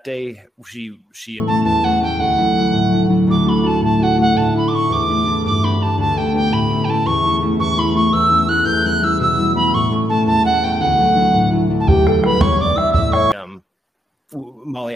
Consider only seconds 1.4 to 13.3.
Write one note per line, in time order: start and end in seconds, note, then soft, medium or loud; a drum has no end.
1.40 1.70 A2 medium
1.40 2.38 E4 medium
1.47 1.83 A3 soft
1.47 1.84 B3 soft
1.47 1.85 C#4 medium
1.47 1.64 A5 medium
1.64 2.24 E2 medium
1.64 1.86 A5 medium
1.84 2.00 A3 soft
1.84 2.01 B3 soft
1.84 2.01 C#4 soft
1.84 2.02 F#5 medium
2.00 3.45 A3 soft
2.00 5.12 B3 soft
2.00 2.25 C#4 soft
2.00 2.21 G5 medium
2.19 3.26 D2 soft
2.19 3.01 F#5 medium
2.38 2.54 F#3 soft
2.38 2.55 D4 soft
2.38 2.56 E4 medium
2.56 2.89 F#3 soft
2.56 2.92 D4 soft
2.56 2.95 E4 soft
2.73 3.33 A2 medium
2.90 3.08 F#3 soft
2.90 3.09 D4 soft
2.96 3.09 E4 soft
3.09 3.33 F#3 soft
3.09 3.46 D4 soft
3.09 4.55 E4 medium
3.27 4.41 D2 medium
3.27 3.50 D6 medium
3.46 3.63 A3 medium
3.46 3.63 D4 soft
3.46 3.64 F#4 soft
3.46 3.68 B5 medium
3.63 3.99 A3 soft
3.63 3.99 D4 soft
3.63 4.00 F#4 soft
3.63 3.83 A5 medium
3.81 4.34 A2 medium
3.81 4.04 A5 medium
3.99 4.16 A3 soft
3.99 4.17 D4 soft
3.99 4.17 F#4 soft
3.99 4.20 F#5 medium
4.17 4.53 A3 soft
4.17 4.54 D4 soft
4.17 5.51 F#4 soft
4.21 4.39 F#5 medium
4.35 4.95 A2 medium
4.35 4.56 A5 medium
4.54 4.71 A3 soft
4.54 4.72 D4 soft
4.54 4.72 E4 medium
4.54 4.70 B5 medium
4.68 5.08 A3 soft
4.68 5.09 D4 soft
4.68 5.09 E4 medium
4.68 4.76 D6 medium
4.75 4.94 C#6 medium
4.89 5.49 E2 medium
4.89 5.45 D6 medium
5.09 5.25 A3 soft
5.09 5.26 D4 soft
5.09 5.27 E4 soft
5.26 6.70 A3 medium
5.26 5.62 D4 soft
5.26 6.71 E4 medium
5.45 6.03 G2 medium
5.45 5.66 D6 medium
5.63 5.80 B3 medium
5.63 5.80 D4 soft
5.63 5.81 G4 medium
5.63 5.84 B5 medium
5.80 6.16 B3 soft
5.80 6.17 D4 soft
5.80 6.17 G4 soft
5.80 5.99 A5 medium
5.98 6.57 D2 medium
5.98 6.19 A5 loud
6.16 6.33 B3 soft
6.16 6.34 D4 soft
6.16 6.35 G4 soft
6.16 6.35 G5 medium
6.34 8.85 B3 soft
6.34 6.77 D4 soft
6.34 8.70 G4 soft
6.34 6.55 G5 medium
6.52 7.11 A2 medium
6.52 6.86 B5 medium
6.71 6.87 A3 soft
6.71 6.88 C#4 soft
6.71 6.88 E4 soft
6.85 7.24 A3 soft
6.85 7.24 C#4 soft
6.85 6.91 G5 medium
6.89 7.25 E4 soft
6.89 7.08 A5 medium
7.06 7.58 E2 medium
7.06 7.36 C#6 medium
7.24 7.41 A3 soft
7.24 7.42 C#4 soft
7.24 7.42 E4 soft
7.42 7.77 A3 soft
7.42 7.77 C#4 soft
7.42 7.78 E4 medium
7.59 8.11 E2 medium
7.59 7.80 C#6 medium
7.77 7.94 A3 soft
7.77 7.95 C#4 soft
7.77 7.97 E4 soft
7.77 7.95 B5 medium
7.94 8.31 A3 soft
7.94 8.31 C#4 soft
7.94 8.32 E4 soft
7.94 8.14 C#6 medium
8.13 8.65 E2 medium
8.13 8.50 E6 medium
8.31 8.48 A3 soft
8.31 8.48 C#4 soft
8.31 8.49 E4 soft
8.48 9.91 A3 soft
8.48 9.92 C#4 soft
8.48 8.86 E4 soft
8.48 8.67 F#6 medium
8.65 9.79 E2 medium
8.65 8.88 G6 medium
8.85 9.01 G3 soft
8.85 9.02 B3 soft
8.85 9.04 E4 soft
8.85 9.05 F#6 medium
9.01 9.38 G3 soft
9.01 9.39 B3 soft
9.01 9.39 E4 medium
9.01 9.20 E6 medium
9.19 9.79 B2 medium
9.19 9.55 E6 loud
9.39 9.54 G3 soft
9.39 9.55 B3 soft
9.39 9.56 E4 soft
9.55 9.79 G3 soft
9.55 9.91 B3 soft
9.55 11.00 E4 soft
9.55 9.76 B5 medium
9.73 10.33 A2 medium
9.73 9.93 C#6 medium
9.91 10.08 A3 soft
9.91 10.09 B3 soft
9.91 10.09 C#4 soft
10.09 10.45 A3 medium
10.09 10.45 B3 soft
10.09 10.46 C#4 medium
10.09 10.26 A5 medium
10.26 10.86 E2 medium
10.26 10.45 A5 medium
10.45 10.62 A3 soft
10.45 10.63 B3 soft
10.45 10.63 C#4 soft
10.45 10.65 F#5 medium
10.62 13.29 A3 soft
10.62 12.23 B3 soft
10.62 10.86 C#4 soft
10.62 10.82 G5 medium
10.80 11.93 D2 medium
10.80 11.49 F#5 medium
10.99 11.14 F#3 soft
10.99 11.16 D4 soft
10.99 11.16 E4 soft
11.15 11.51 F#3 soft
11.15 11.52 D4 soft
11.15 11.52 E4 medium
11.34 11.93 A2 medium
11.52 11.68 F#3 soft
11.52 11.69 D4 soft
11.52 11.70 E4 soft
11.70 11.93 F#3 soft
11.70 13.32 D4 soft
11.70 12.23 E4 soft
11.80 11.89 A5 medium
11.87 12.99 E2 medium
11.87 12.09 G4 medium
11.87 12.24 G5 medium
11.87 bodhran medium
12.07 12.27 A4 medium
12.07 bodhran medium
12.23 12.40 G3 soft
12.23 12.41 B3 soft
12.23 12.42 E4 soft
12.23 12.45 B4 medium
12.23 12.43 B5 medium
12.23 bodhran medium
12.41 12.76 G3 soft
12.41 12.77 B3 soft
12.41 12.77 E4 medium
12.41 12.63 C#5 medium
12.41 12.59 C#6 medium
12.41 bodhran medium
12.60 12.79 D5 medium
12.60 12.78 D6 medium
12.60 bodhran soft
12.76 12.99 G3 soft
12.76 13.32 B3 soft
12.76 13.30 E4 medium
12.76 12.94 E5 medium
12.76 12.93 E6 loud
12.76 bodhran medium
12.93 13.32 A2 soft
12.93 13.15 E5 medium
12.93 13.14 E6 medium
12.93 bodhran medium
13.12 13.32 C#5 medium
13.12 13.32 C#6 medium
13.12 bodhran medium